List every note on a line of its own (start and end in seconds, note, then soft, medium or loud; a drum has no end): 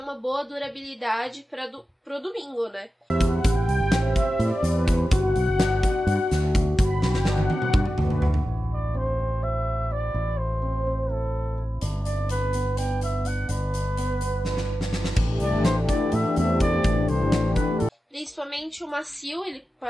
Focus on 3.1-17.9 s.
3.10 3.38 E2 medium
3.10 3.93 C4 medium
3.10 4.55 D4 medium
3.10 3.20 E4 medium
3.10 4.80 F#4 medium
3.10 5.22 G4 loud
3.10 3.20 F#5 medium
3.21 3.45 E4 medium
3.21 kick medium
3.21 closed hi-hat medium
3.44 3.65 A1 medium
3.44 4.39 E4 medium
3.44 3.94 G5 loud
3.44 kick loud
3.44 closed hi-hat medium
3.68 3.79 C2 medium
3.68 closed hi-hat medium
3.80 3.92 G1 medium
3.92 4.13 A1 medium
3.92 4.16 C4 medium
3.92 4.43 E5 medium
3.92 snare loud
3.92 closed hi-hat medium
4.16 8.17 C4 medium
4.16 kick medium
4.16 closed hi-hat medium
4.39 4.50 A2 medium
4.39 4.88 E4 medium
4.39 closed hi-hat medium
4.63 5.04 E2 medium
4.63 closed hi-hat medium
4.87 8.36 E4 medium
4.87 kick medium
4.87 closed hi-hat medium
5.11 5.32 G1 loud
5.11 6.06 F#4 medium
5.11 8.19 F#4 loud
5.11 6.28 F#5 medium
5.11 kick loud
5.11 closed hi-hat medium
5.36 5.46 B1 medium
5.36 closed hi-hat medium
5.48 5.60 F#1 medium
5.60 5.81 G1 medium
5.60 5.83 D4 medium
5.60 snare loud
5.60 closed hi-hat medium
5.83 7.28 D4 medium
5.83 kick medium
5.83 closed hi-hat medium
6.07 6.17 G2 medium
6.07 6.54 F#4 medium
6.07 closed hi-hat medium
6.31 6.73 D2 medium
6.31 snare soft
6.31 closed hi-hat medium
6.55 6.79 F#4 medium
6.55 kick medium
6.55 closed hi-hat medium
6.78 6.99 G1 loud
6.78 7.75 F#4 medium
6.78 kick loud
6.78 closed hi-hat medium
7.02 7.13 B1 medium
7.02 snare medium
7.14 7.27 F#1 medium
7.14 snare medium
7.25 7.48 G1 medium
7.25 7.52 D4 medium
7.25 7.72 F#5 medium
7.25 snare medium
7.38 high tom medium
7.50 11.26 D4 medium
7.50 high tom medium
7.62 mid tom medium
7.73 7.85 G2 medium
7.73 8.22 F#4 medium
7.73 kick loud
7.73 mid tom medium
7.86 mid tom medium
7.98 8.40 D2 medium
7.98 mid tom medium
8.10 floor tom medium
8.22 11.48 F#4 medium
8.22 floor tom loud
8.34 floor tom medium
8.46 10.11 A1 medium
8.46 9.43 E4 medium
8.73 8.99 D5 medium
8.94 9.19 C4 medium
8.94 9.45 C5 medium
9.19 10.61 C4 medium
9.43 9.90 E4 medium
9.43 9.94 E5 medium
9.91 10.14 E4 medium
9.91 10.39 D5 medium
10.14 11.79 A1 medium
10.14 11.09 E4 medium
10.37 11.13 C5 medium
10.62 10.86 C4 medium
10.86 12.37 C4 medium
11.09 11.57 E4 medium
11.09 11.65 A4 medium
11.58 15.06 E4 medium
11.81 13.47 G1 medium
11.81 12.77 D4 medium
11.81 closed hi-hat medium
12.05 12.28 D5 medium
12.05 closed hi-hat soft
12.29 12.54 B3 medium
12.29 12.79 B4 medium
12.29 closed hi-hat medium
12.53 13.97 B3 medium
12.53 closed hi-hat soft
12.77 13.24 D4 medium
12.77 13.02 G5 medium
12.77 closed hi-hat medium
13.01 13.29 E5 medium
13.01 closed hi-hat soft
13.25 13.49 D4 medium
13.25 13.50 F#5 medium
13.25 closed hi-hat soft
13.49 15.14 G1 medium
13.49 14.45 D4 medium
13.49 14.90 B4 medium
13.49 closed hi-hat medium
13.74 closed hi-hat soft
13.97 14.21 B3 medium
13.97 closed hi-hat medium
14.21 16.43 B3 medium
14.21 closed hi-hat medium
14.45 14.94 D4 medium
14.45 snare soft
14.57 snare soft
14.81 snare medium
14.93 16.61 D4 medium
14.93 snare medium
15.04 snare medium
15.16 15.38 A1 medium
15.16 17.89 E3 medium
15.16 17.89 A3 medium
15.16 17.89 D4 medium
15.16 15.72 G4 medium
15.16 17.89 G4 medium
15.16 kick medium
15.16 crash medium
15.40 15.51 C2 medium
15.40 15.64 D5 medium
15.40 closed hi-hat medium
15.53 15.65 G1 medium
15.65 15.86 A1 medium
15.65 16.90 F#4 medium
15.65 15.76 C5 medium
15.65 snare medium
15.65 closed hi-hat medium
15.88 17.55 E4 medium
15.88 16.15 D5 medium
15.88 kick medium
15.88 closed hi-hat medium
16.12 16.24 A2 medium
16.12 16.38 E5 medium
16.12 closed hi-hat medium
16.36 16.78 E2 medium
16.36 17.89 C4 medium
16.36 16.60 E5 medium
16.36 closed hi-hat medium
16.60 17.89 D4 medium
16.60 17.10 D5 loud
16.60 kick medium
16.60 closed hi-hat medium
16.84 17.06 A1 medium
16.84 17.38 G4 medium
16.84 kick loud
16.84 closed hi-hat medium
17.08 17.20 C2 medium
17.08 17.54 C5 medium
17.08 closed hi-hat medium
17.22 17.34 G1 medium
17.32 17.54 A1 medium
17.32 17.89 F#4 medium
17.32 snare medium
17.32 closed hi-hat medium
17.55 17.89 E4 medium
17.55 17.81 B4 medium
17.55 kick medium
17.55 closed hi-hat medium
17.79 17.89 A2 medium
17.79 17.89 A4 medium
17.79 closed hi-hat medium